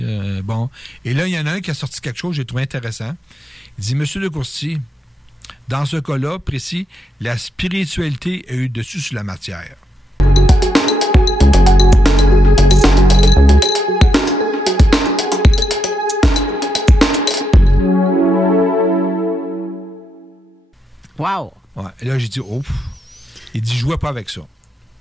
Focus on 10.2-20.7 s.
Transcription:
Already playing: analog synth bass F#1, synth texture G#4 G#5
10.36 synth pluck F#4, claves
10.49 synth pluck F#5, kick, closed hi-hat
10.62 synth pluck F#4, closed hi-hat
10.75 snare
10.88 synth pluck A4, closed hi-hat, claves
11.01 closed hi-hat
11.14 synth pluck F#4, kick
11.27 claves
11.40 analog synth bass C#2, closed hi-hat
11.53 analog synth bass F#1, synth pluck F#4, closed hi-hat
11.66 synth pluck F#5, closed hi-hat
11.80 synth pluck F#4, claves
11.93 kick, cabasa
12.06 synth pluck A4, snare, closed hi-hat
12.19 closed hi-hat, claves
12.32 synth pluck F#4
12.58 analog synth bass F#1, closed hi-hat
12.71 synth pluck F#4, closed hi-hat, cabasa, claves
12.74 cabasa
12.76 cabasa
12.79 cabasa
12.81 analog synth bass F#1, synth pluck F#5, snare, cabasa
12.97 synth pluck F#4, closed hi-hat
13.10 closed hi-hat, claves
13.14 claves
13.19 claves
13.23 synth pluck A4, closed hi-hat, claves
13.27 claves
13.32 claves
13.36 analog synth bass C#2
13.49 synth pluck F#4, closed hi-hat
13.62 closed hi-hat, claves
13.65 claves
13.69 claves
13.72 closed hi-hat, claves
13.88 synth pluck F#4
14.01 synth pluck F#5, kick, claves
14.14 synth pluck F#4, snare, closed hi-hat
14.27 closed hi-hat
14.40 synth pluck A4
14.67 synth pluck F#4, closed hi-hat
14.80 kick, closed hi-hat
14.93 snare, claves
15.06 synth pluck F#4, closed hi-hat
15.19 synth pluck F#5, closed hi-hat
15.32 synth pluck F#4, closed hi-hat
15.45 kick, claves
15.53 claves
15.58 synth pluck A4, closed hi-hat
15.62 claves
15.71 closed hi-hat
15.84 synth pluck F#4, closed hi-hat, claves
16.10 cabasa
16.23 synth pluck F#4, kick, snare, closed hi-hat
16.36 synth pluck F#5, closed hi-hat, claves
16.49 synth pluck F#4
16.62 closed hi-hat
16.75 synth pluck A4, closed hi-hat, claves
16.88 kick, cabasa
17.01 snare
17.14 closed hi-hat, cabasa
17.27 closed hi-hat, claves
17.31 closed hi-hat
17.34 closed hi-hat
17.37 synth pluck A4, closed hi-hat
17.53 analog synth bass F#1, analog synth pad F#3, synth pluck F#4, kick
17.61 analog synth pad C#4
17.95 analog synth pad E4
18.03 analog synth pad A4

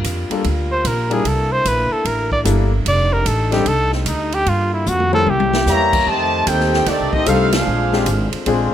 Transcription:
Already playing: saxophone section G3 A#3 D4 F4
0.04 upright bass F2, kick, hi-hat pedal, ride
0.30 grand piano G3 A#3 D4 F4 A4, muted upright bass stroke, ride
0.44 upright bass D2, kick, ride
0.72 trumpet C5
0.85 upright bass A#1, trumpet A#4, kick, hi-hat pedal, ride
1.10 grand piano G3 A#3 D4 E4 A#4, trumpet G#4, ride
1.25 upright bass C2, saxophone section A3 E4, trumpet A4, kick, ride
1.52 trumpet C5
1.65 upright bass A#1, trumpet B4, kick, hi-hat pedal, ride
1.91 trumpet A4, muted upright bass stroke
2.05 upright bass A1, trumpet A#4, kick, ride
2.32 trumpet D5, kick
2.44 upright bass G1, grand piano G3 A#3 D4 E4 A4, kick, hi-hat pedal, ride
2.85 upright bass F1, saxophone section G3 D#4, trumpet D5, kick, ride
3.13 trumpet A#4
3.26 upright bass A1, trumpet A4, kick, hi-hat pedal, ride
3.51 grand piano G3 C4 D4 D#4 A4, trumpet G4, snare, ride
3.66 upright bass C2, trumpet A4, kick, ride
3.92 trumpet C4, snare
4.06 upright bass D2, trumpet D#4, kick, hi-hat pedal, ride
4.32 trumpet G4, ride
4.46 upright bass G2, saxophone section D3 A#3 F4, trumpet F4, kick, ride
4.74 trumpet E4
4.86 upright bass F2, trumpet F#4, hi-hat pedal, mid tom
5.00 mid tom
5.12 grand piano G3 C4 C#4 E4 A#4, trumpet A4, mid tom
5.25 upright bass C2, saxophone section C#3 C4 E4, high tom
5.30 trumpet G4
5.40 high tom
5.53 snare
5.66 upright bass E2, trombone section E3 G3 A#3, trumpet section G4 C#5 E5 A#5, snare, hi-hat pedal
5.93 kick, crash
6.06 upright bass F2, trombone section C3 D#3 A3, saxophone section D#3 A3 D#4 G4, trumpet section G4 C5 D#5 A5, kick
6.47 upright bass D#2, trombone section C4 D#4 G4, trumpet section D#4 A4 C5 G5, kick, hi-hat pedal, ride
6.60 snare
6.73 snare
6.86 upright bass D2, trombone section D#3 A3 D4, trumpet section C4 G4 A4 D5, kick, snare, ride
7.00 upright bass C2
7.12 upright bass A1, trombone section A3 C4 D#4, trumpet section C4 G4 A4 D#5, kick
7.26 upright bass C2, grand piano G3 C4 D4 D#4 A4, trombone section A3 C4 F4, trumpet section D#4 A4 C5 F5, kick, hi-hat pedal, ride
7.53 trombone section G#3 D4 F4, trumpet section D4 G#4 C5 F5, snare, ride
7.66 upright bass A#1, saxophone section D3 G#3 C4 F4
7.93 grand piano G#3 C4 D4 F4 G4, snare
8.06 upright bass G#1, kick, hi-hat pedal, ride
8.33 muted upright bass stroke, ride
8.46 upright bass A#1, grand piano G#3 C4 D4 F4 G#4, kick, ride

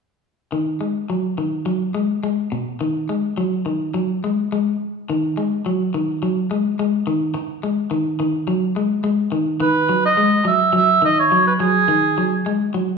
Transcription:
0.52 clean electric guitar D#3
0.81 clean electric guitar G#3
1.10 clean electric guitar F#3
1.38 clean electric guitar D#3
1.66 clean electric guitar F#3
1.94 clean electric guitar G#3
2.23 clean electric guitar G#3
2.52 clean electric guitar B2
2.81 clean electric guitar D#3
3.09 clean electric guitar G#3
3.38 clean electric guitar F#3
3.66 clean electric guitar D#3
3.94 clean electric guitar F#3
4.24 clean electric guitar G#3
4.52 clean electric guitar G#3
5.10 clean electric guitar D#3
5.37 clean electric guitar G#3
5.66 clean electric guitar F#3
5.94 clean electric guitar D#3
6.23 clean electric guitar F#3
6.51 clean electric guitar G#3
6.79 clean electric guitar G#3
7.07 clean electric guitar D#3
7.34 muted clean electric guitar stroke
7.63 clean electric guitar G#3
7.91 clean electric guitar D#3
8.20 clean electric guitar D#3
8.48 clean electric guitar F#3
8.76 clean electric guitar G#3
9.04 clean electric guitar G#3
9.32 clean electric guitar D#3
9.60 clean electric guitar D#3, oboe B4
9.89 clean electric guitar F#3
10.06 oboe D#5
10.17 clean electric guitar G#3
10.45 clean electric guitar F#3, oboe E5
10.73 clean electric guitar F#3, oboe E5
11.02 clean electric guitar D#3, oboe D#5
11.19 oboe C#5
11.32 clean electric guitar F#3
11.47 oboe B4
11.60 clean electric guitar F#3, oboe G#4
11.88 clean electric guitar D#3
12.18 clean electric guitar F#3
12.46 clean electric guitar G#3
12.74 clean electric guitar F#3

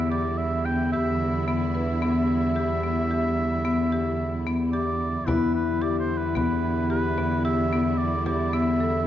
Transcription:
Already playing: cello E2, string section D3 G3 E4, oboe E5
0.11 marimba G4, oboe D5
0.38 oboe E5
0.65 marimba B3, oboe G5
0.92 marimba G4, oboe E5
1.47 marimba B3, oboe E5
1.75 marimba B4
2.02 marimba B3
2.56 marimba G4
2.83 marimba B3
3.11 marimba G4
3.65 marimba B3
3.92 marimba G4
4.47 marimba B3
4.73 marimba G4, oboe D5
5.27 cello E2, string section D3 G3 E4, marimba B3, vibraphone E4, oboe B4, frame drum
5.55 oboe B4
5.82 marimba G4, oboe D5
5.99 oboe C5
6.18 oboe B4
6.35 marimba B3, oboe B4, frame drum
6.90 marimba G4, oboe B4
7.18 marimba B3, frame drum
7.45 marimba G4, oboe E5
7.72 marimba B3, frame drum
7.98 oboe D5
8.26 marimba G4, oboe D5, frame drum
8.53 marimba B3, oboe E5
8.80 marimba A4

